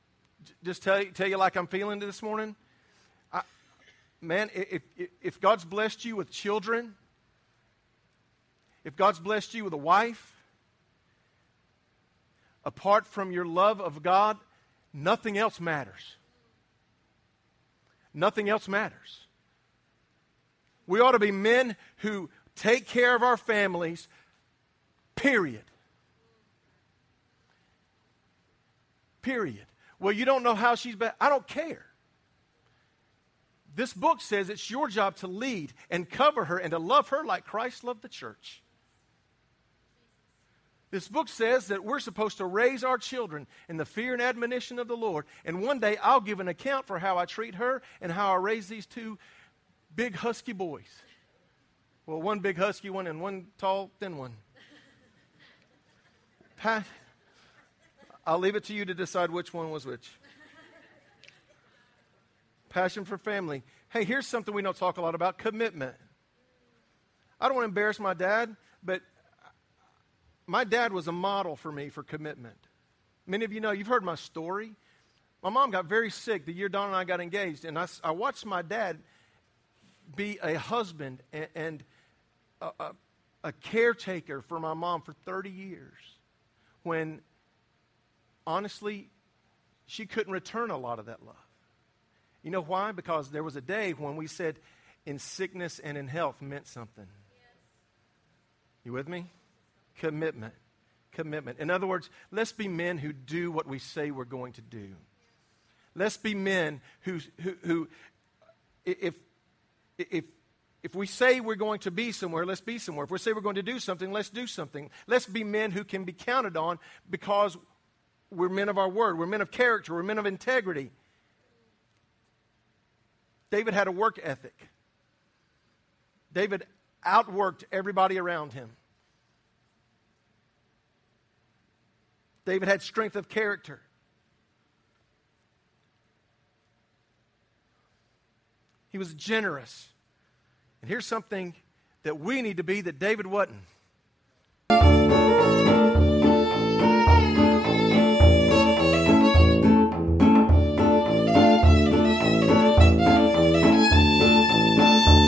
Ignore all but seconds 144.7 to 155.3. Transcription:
Already playing: accordion D5, violin F5
144.81 tuba D2, accordion A4, violin D5, darbuka dum
144.97 darbuka tek
145.09 nylon-string guitar A3 D4 F4 A4, accordion A4, violin C#5, darbuka tek
145.26 accordion A#4, violin D5, darbuka tek
145.37 tuba A1, accordion A4, violin C#5, darbuka tek
145.54 darbuka tek
145.65 nylon-string guitar A3 D4 F4 A4, accordion A#4, violin D5, darbuka tek
145.82 darbuka tek
145.95 tuba D2, darbuka dum
145.99 violin D5
146.22 nylon-string guitar A3 D4 F4 A4, darbuka tek
146.26 violin A4
146.38 darbuka tek
146.51 tuba A1, darbuka tek
146.79 nylon-string guitar A3 D4 F4 A4, darbuka tek
146.83 violin A#4
147.07 tuba D2, violin G#4, darbuka dum
147.35 nylon-string guitar A3 D4 F4 A4, darbuka tek
147.52 violin A4, darbuka tek
147.63 tuba A1, darbuka tek
147.91 nylon-string guitar A3 D4 F4 A4, violin D5, darbuka tek
148.20 tuba A1, darbuka dum
148.48 nylon-string guitar A3 C#4 E4 A4, violin C#5, darbuka tek
148.66 violin D5
148.77 tuba E2, violin C#5, darbuka tek
148.93 violin E5
149.06 nylon-string guitar A3 C#4 E4 A4, darbuka tek
149.23 violin C#5
149.34 tuba A1, darbuka dum
149.50 darbuka tek
149.62 nylon-string guitar A3 C#4 E4 A4
149.80 darbuka tek
149.92 tuba E2, darbuka tek
150.08 darbuka dum
150.20 nylon-string guitar A3 C#4 E4 A4, darbuka tek
150.35 darbuka tek
150.49 tuba D2, violin D5, darbuka dum
150.77 nylon-string guitar A3 D4 F4 A4, darbuka tek
150.88 violin D5
150.94 darbuka tek
151.05 tuba A1, darbuka tek
151.27 violin F5
151.34 nylon-string guitar A3 D4 F4 A4, darbuka tek
151.63 tuba D2, violin E5, darbuka dum
151.86 violin D5
151.91 nylon-string guitar A3 D4 F4 A4
152.05 violin E5, darbuka tek
152.20 tuba A1, darbuka tek
152.42 violin C#5
152.48 nylon-string guitar A3 D4 F4 A4, darbuka tek
152.62 violin D5
152.77 tuba A1, violin E5, darbuka dum
152.99 violin F5
153.05 nylon-string guitar A3 C#4 E4 A4, darbuka tek
153.16 violin D5
153.22 darbuka tek
153.33 tuba E2, darbuka tek
153.54 violin E5
153.62 nylon-string guitar A3 C#4 E4 A4, darbuka tek
153.74 violin G#5
153.91 tuba D2, violin A5, darbuka dum
154.08 darbuka tek
154.19 nylon-string guitar A3 D4 F4 A4, darbuka tek
154.37 darbuka tek
154.48 tuba A1, darbuka tek
154.77 nylon-string guitar A3 D4 F4 A4, violin A5, darbuka tek
155.05 tuba D2, darbuka dum

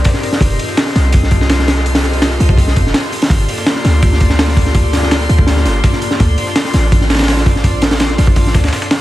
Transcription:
Already playing: synth texture C6
0.04 analog synth pad C4 D#4 G4 A#4 D5, kick, snare, closed hi-hat, open hi-hat
0.14 snare
0.23 closed hi-hat, open hi-hat
0.32 snare
0.41 808-style bass F1, analog synth pad C4 F4 G4 A4 D#5, kick, closed hi-hat, open hi-hat
0.51 closed hi-hat
0.59 closed hi-hat, open hi-hat
0.69 snare
0.77 snare, closed hi-hat, open hi-hat
0.86 snare
0.95 808-style bass C2, analog synth pad C4 F4 G4 A4 D#5, snare, closed hi-hat, open hi-hat
1.12 kick, closed hi-hat, open hi-hat
1.23 snare
1.31 kick, closed hi-hat, open hi-hat
1.41 snare
1.49 analog synth pad C4 F4 G4 A4 D#5, snare, closed hi-hat, open hi-hat
1.59 snare
1.68 snare, open hi-hat
1.77 snare, closed hi-hat
1.86 analog synth pad C4 F4 G4 A4 D#5, closed hi-hat, open hi-hat
1.95 snare, open hi-hat
2.04 snare, closed hi-hat
2.13 open hi-hat
2.22 snare, closed hi-hat, open hi-hat
2.31 snare, closed hi-hat
2.40 808-style bass C2, analog synth pad C4 F4 G4 A4 D#5, closed hi-hat, open hi-hat
2.49 kick
2.58 kick, closed hi-hat, open hi-hat
2.67 snare
2.76 808-style bass F1, kick, closed hi-hat, open hi-hat
2.87 snare
2.94 snare, closed hi-hat, open hi-hat
3.04 snare
3.13 closed hi-hat, open hi-hat
3.22 snare, open hi-hat
3.30 808-style bass G1, analog synth pad A#3 F4 G4 A4 D5, kick, closed hi-hat, open hi-hat
3.40 closed hi-hat
3.49 closed hi-hat, open hi-hat
3.58 snare
3.66 snare, closed hi-hat, open hi-hat
3.76 snare
3.85 808-style bass D2, analog synth pad A#3 F4 G4 A4 D5, snare, closed hi-hat, open hi-hat
4.02 kick, closed hi-hat, open hi-hat
4.13 snare
4.20 kick, closed hi-hat, open hi-hat
4.30 snare
4.39 analog synth pad A#3 F4 G4 A4 D5, snare, closed hi-hat, open hi-hat
4.48 snare
4.57 kick, open hi-hat
4.66 snare, closed hi-hat
4.74 analog synth pad A#3 F4 G4 A4 D5, kick, closed hi-hat, open hi-hat
4.93 snare, closed hi-hat, open hi-hat
5.03 snare
5.11 snare, closed hi-hat, open hi-hat
5.21 snare, closed hi-hat
5.29 808-style bass D2, analog synth pad A#3 F4 G4 A4 D5, closed hi-hat, open hi-hat
5.39 kick
5.47 snare, closed hi-hat, open hi-hat
5.57 snare
5.65 808-style bass G1, snare, closed hi-hat, open hi-hat
5.84 analog synth pad A#3 F4 G4 A4 D5, kick, snare, closed hi-hat, open hi-hat
5.93 snare
6.02 closed hi-hat, open hi-hat
6.11 snare
6.20 808-style bass D2, analog synth pad C4 D4 F4 A4 D5, kick, closed hi-hat, open hi-hat
6.29 closed hi-hat
6.38 closed hi-hat, open hi-hat
6.47 snare
6.56 snare, closed hi-hat, open hi-hat
6.65 snare
6.74 808-style bass A1, analog synth pad C4 D4 F4 A4 D5, snare, closed hi-hat, open hi-hat
6.92 kick, closed hi-hat, open hi-hat
7.01 snare
7.10 snare, closed hi-hat, open hi-hat
7.15 snare, closed hi-hat, open hi-hat
7.19 snare, closed hi-hat, open hi-hat
7.23 snare, closed hi-hat, open hi-hat
7.28 analog synth pad C4 D4 F4 A4 D5, snare, closed hi-hat, open hi-hat
7.37 snare
7.46 kick, open hi-hat
7.55 snare, closed hi-hat
7.64 analog synth pad C4 D4 F4 A4 D5, kick, closed hi-hat, open hi-hat
7.82 snare, closed hi-hat, open hi-hat
7.91 snare, open hi-hat
8.00 snare, closed hi-hat, open hi-hat
8.10 snare, closed hi-hat
8.18 808-style bass A1, analog synth pad C4 D4 F4 A4 D5, closed hi-hat, open hi-hat
8.27 kick
8.36 kick, closed hi-hat, open hi-hat
8.46 snare, closed hi-hat
8.55 808-style bass D2, kick, snare, closed hi-hat, open hi-hat
8.64 snare, closed hi-hat
8.68 snare, closed hi-hat
8.73 snare, closed hi-hat, open hi-hat
8.82 snare, closed hi-hat
8.91 snare, closed hi-hat, open hi-hat

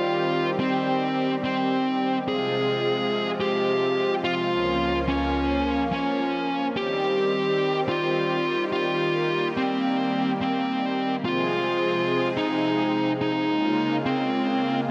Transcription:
Already playing: analog synth pad D#3 G3 C4 G4, lead electric guitar F4
0.60 lead electric guitar C4
1.44 lead electric guitar C4
2.28 analog synth pad C3 F3 G#3 F4, lead electric guitar G#4
3.40 lead electric guitar G4
4.24 lead electric guitar F4
4.52 analog synth pad C#2 A#3 C#4
5.08 lead electric guitar C#4
5.93 lead electric guitar C#4
6.76 analog synth pad D#3 G3 C4 G4, lead electric guitar G4
7.89 lead electric guitar F4
8.73 lead electric guitar F4
9.01 analog synth pad A#3
9.57 lead electric guitar C4
10.41 lead electric guitar C4
11.25 analog synth pad C3 F3 G#3 C4 G#4, lead electric guitar F4
12.37 lead electric guitar D#4
13.21 lead electric guitar D#4
13.49 analog synth pad C#3 G#3 A#3 F4
14.06 lead electric guitar C4

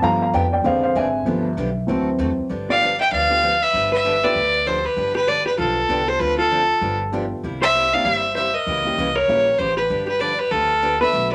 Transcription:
0.02 upright bass G2, steel-string acoustic guitar D3 F3 B3 D4 G4, upright piano F3 A3 B3 F5 A#5
0.22 upright piano F5 A#5
0.33 upright bass F2, steel-string acoustic guitar D3 F3 B3 D4 G4, upright piano D5 G5
0.53 upright piano D5 G5
0.64 upright bass E2, upright piano D3 G#3 C4 C5 F5, steel-string acoustic guitar E3 C4 D4 G#4
0.83 upright piano C5 F5
0.95 upright bass G#1, steel-string acoustic guitar E3 C4 D4 G#4, upright piano E5 G#5
1.25 upright bass G1, steel-string acoustic guitar D3 F3 B3 D4 G4, upright piano F3 A3 B3
1.57 upright bass B1, steel-string acoustic guitar D3 F3 B3 D4 G4
1.87 upright bass D2, steel-string acoustic guitar D3 A3 C4 F#4 A4, upright piano E3 F#3 C4
2.18 upright bass E2, steel-string acoustic guitar D3 A3 C4 F#4 A4
2.38 muted upright bass stroke
2.49 upright bass G1, steel-string acoustic guitar D3 F3 B3 D4 G4
2.68 upright piano A3 B3 D4 F4 G4, hollow-body jazz guitar D5, fiddle F5
2.81 steel-string acoustic guitar D3 F3 B3 D4 G4
3.00 hollow-body jazz guitar E5, fiddle G5
3.12 upright bass D2, steel-string acoustic guitar D3 F3 B3 D4 G4, hollow-body jazz guitar D5, fiddle F5
3.30 upright piano A3 B3 D4 F4 G4
3.43 steel-string acoustic guitar D3 F3 B3 D4 G4
3.62 hollow-body jazz guitar B4, fiddle E5
3.73 upright bass G1, steel-string acoustic guitar D3 F3 B3 D4 G4
3.92 hollow-body jazz guitar B4, fiddle E5
4.04 steel-string acoustic guitar D3 F3 B3 D4 G4
4.22 upright piano A3 B3 D4 F4 G4, hollow-body jazz guitar B4, fiddle D5
4.35 upright bass D2, steel-string acoustic guitar D3 F3 B3 D4 G4
4.66 steel-string acoustic guitar D3 F3 B3 D4 G4, hollow-body jazz guitar A4, fiddle C5
4.84 hollow-body jazz guitar G4, fiddle B4
4.96 upright bass G1, steel-string acoustic guitar D3 F3 B3 D4 G4
5.15 hollow-body jazz guitar G4, fiddle B4
5.27 steel-string acoustic guitar D3 F3 B3 D4 G4, hollow-body jazz guitar B4, fiddle D5
5.46 hollow-body jazz guitar G4, fiddle B4
5.58 upright bass B1, steel-string acoustic guitar D3 F3 B3 D4 G4, hollow-body jazz guitar F4, fiddle A4
5.88 upright bass C2, steel-string acoustic guitar D3 F3 B3 D4 G4, upright piano A3 B3 D4 F4 G4
6.08 hollow-body jazz guitar A4, fiddle C5
6.20 upright bass D2, steel-string acoustic guitar D3 F3 C4 D4 A4, hollow-body jazz guitar F4, fiddle B4
6.38 hollow-body jazz guitar F4, fiddle A4
6.51 steel-string acoustic guitar D3 F3 C4 D4 A4
6.81 upright bass G1, steel-string acoustic guitar D3 F3 B3 D4 G4
7.12 steel-string acoustic guitar D3 F3 B3 D4 G4, upright piano A3 B3 D4 F4 G4
7.43 upright bass C2, steel-string acoustic guitar C3 G3 A#3 E4 G4
7.62 hollow-body jazz guitar C5, fiddle E5
7.74 steel-string acoustic guitar C3 G3 A#3 E4 G4
7.93 upright piano A#3 C4 D4 E4 G4, hollow-body jazz guitar D5, fiddle F5
8.04 upright bass G1, steel-string acoustic guitar C3 G3 A#3 E4 G4, hollow-body jazz guitar C5, fiddle E5
8.35 steel-string acoustic guitar C3 G3 A#3 E4 G4, hollow-body jazz guitar C5, fiddle E5
8.54 hollow-body jazz guitar A#4, fiddle D#5
8.67 upright bass C#2, steel-string acoustic guitar C#3 E3 A#3 C#4 G4
8.85 upright piano G3 A#3 C#4 E4 G4
8.97 upright bass C2, steel-string acoustic guitar C#3 E3 A#3 C#4 G4
9.15 hollow-body jazz guitar A#4, fiddle C#5
9.28 upright bass A#1, steel-string acoustic guitar C#3 E3 A#3 C#4 G4, upright piano G3 A#3 C#4 E4 A#4
9.58 upright bass A1, steel-string acoustic guitar C#3 E3 A#3 C#4 G4, hollow-body jazz guitar G4, fiddle C5
9.77 hollow-body jazz guitar G4, fiddle B4
9.89 upright bass G1, steel-string acoustic guitar D3 F3 B3 D4 G4
10.07 hollow-body jazz guitar G4, fiddle B4
10.19 steel-string acoustic guitar D3 F3 B3 D4 G4, hollow-body jazz guitar B4, fiddle D5
10.39 hollow-body jazz guitar G4, fiddle B4
10.51 upright bass D2, steel-string acoustic guitar D3 F3 B3 D4 G4, hollow-body jazz guitar F4, fiddle A4
10.82 steel-string acoustic guitar D3 F3 B3 D4 G4
11.00 upright piano A3 B3 D4 F#4 A4, hollow-body jazz guitar B4, fiddle E5
11.13 upright bass B1, steel-string acoustic guitar B2 F#3 A3 D4 F#4
11.32 fiddle D5

